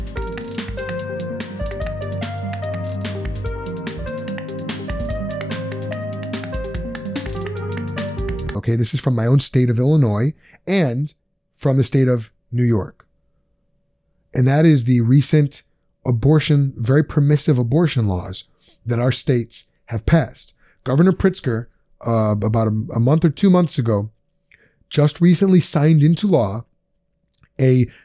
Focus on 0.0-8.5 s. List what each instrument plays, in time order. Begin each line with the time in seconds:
Already playing: ambient pad G#2 D#3 G#3 C4
0.07 closed hi-hat
0.16 ambient pad G2 D3 F3 A#3, synth pluck G4, synth keys A#4, finger snap, kick, closed hi-hat
0.22 closed hi-hat
0.27 synth pluck F3, closed hi-hat
0.32 closed hi-hat
0.38 synth pluck A#3, finger snap, closed hi-hat
0.41 closed hi-hat
0.44 closed hi-hat
0.48 closed hi-hat
0.51 closed hi-hat
0.55 synth pluck G3, snare, closed hi-hat
0.58 closed hi-hat
0.68 finger snap, kick
0.77 synth pluck G4, synth keys C5, closed hi-hat
0.89 synth pluck F3, finger snap, closed hi-hat
0.99 closed hi-hat
1.09 synth pluck G4
1.20 synth pluck F3, closed hi-hat
1.30 synth pluck A#3
1.40 finger snap, snare, closed hi-hat
1.51 synth pluck G3
1.59 synth keys D5, kick, closed hi-hat
1.66 closed hi-hat
1.71 synth pluck G4, finger snap, closed hi-hat
1.80 ambient pad D#3 C4, synth pluck F3, synth keys D#5, kick, closed hi-hat
1.87 finger snap
2.01 synth pluck G4, synth keys D5, closed hi-hat
2.12 synth pluck F3, closed hi-hat
2.21 synth pluck A#3, synth keys F5, finger snap, snare, closed hi-hat
2.38 closed hi-hat
2.43 synth pluck G3
2.53 finger snap, closed hi-hat
2.62 synth pluck G4, synth keys D#5, closed hi-hat
2.74 synth pluck F3, finger snap
2.84 closed hi-hat
2.87 closed hi-hat
2.89 closed hi-hat
2.92 closed hi-hat
2.94 synth pluck G3, closed hi-hat
3.01 snare, closed hi-hat
3.05 synth pluck G3, closed hi-hat
3.08 closed hi-hat
3.15 synth pluck G4, closed hi-hat
3.25 finger snap, kick
3.35 synth pluck G2, closed hi-hat
3.44 ambient pad G#2 G3, synth keys A#4, kick, closed hi-hat
3.56 synth pluck G4
3.66 synth pluck F3, closed hi-hat
3.77 closed hi-hat
3.87 synth pluck G4, finger snap, snare, closed hi-hat
3.97 synth pluck F3, synth keys D5, kick
4.01 kick
4.04 synth pluck A#3, synth keys C5, kick, closed hi-hat
4.18 closed hi-hat
4.28 synth pluck G3, finger snap, closed hi-hat
4.38 finger snap
4.48 synth pluck G4, closed hi-hat
4.59 synth pluck F3, closed hi-hat
4.69 finger snap, snare, closed hi-hat
4.72 closed hi-hat
4.76 synth pluck G4, closed hi-hat
4.79 closed hi-hat
4.88 synth pluck F3, synth keys D5, finger snap, kick, closed hi-hat
5.00 synth pluck A#3, kick, closed hi-hat
5.05 synth keys D#5, closed hi-hat
5.10 kick, closed hi-hat
5.20 synth pluck G3
5.29 synth keys D5, closed hi-hat
5.41 synth pluck G4, finger snap, closed hi-hat
5.50 synth pluck F3, synth keys C5, snare, closed hi-hat
5.72 synth pluck G4, finger snap, closed hi-hat
5.82 synth pluck F3, closed hi-hat
5.91 synth pluck A#3, synth keys D#5, finger snap, closed hi-hat
6.13 synth pluck G3, closed hi-hat
6.23 finger snap, closed hi-hat
6.33 synth pluck G4, snare, closed hi-hat
6.44 synth pluck F3, finger snap, closed hi-hat
6.52 synth keys C5, kick, closed hi-hat
6.64 synth pluck G4, closed hi-hat
6.75 ambient pad G2 D3 F3 A#3, synth pluck F3, finger snap, kick, closed hi-hat
6.85 synth pluck A#3
6.95 finger snap, closed hi-hat
7.05 synth pluck G3, closed hi-hat
7.16 snare, closed hi-hat
7.19 closed hi-hat
7.22 finger snap, kick, closed hi-hat
7.26 synth pluck G4, closed hi-hat
7.29 closed hi-hat
7.33 synth keys G4, closed hi-hat
7.36 synth pluck F3, closed hi-hat
7.41 synth keys G#4, closed hi-hat
7.46 finger snap
7.55 synth pluck G4, synth keys A#4, closed hi-hat
7.62 synth keys G#4
7.67 synth pluck F3, synth keys A#4
7.72 closed hi-hat
7.77 synth pluck A#3, finger snap
7.88 closed hi-hat
7.96 synth pluck G3, synth keys D5, finger snap, snare, closed hi-hat
8.08 closed hi-hat
8.17 synth keys G4, synth pluck G4, kick, closed hi-hat
8.29 synth pluck F3, finger snap, kick
8.39 kick, closed hi-hat
8.41 kick
8.44 kick
8.47 synth pluck G4, finger snap, kick, closed hi-hat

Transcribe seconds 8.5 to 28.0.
Okay. This is from my own state of Illinois and from the state of New York. And that is the recent abortion, very permissive abortion laws that our states have passed. Governor Pritzker, uh, about a, a month or two months ago, just recently signed into law a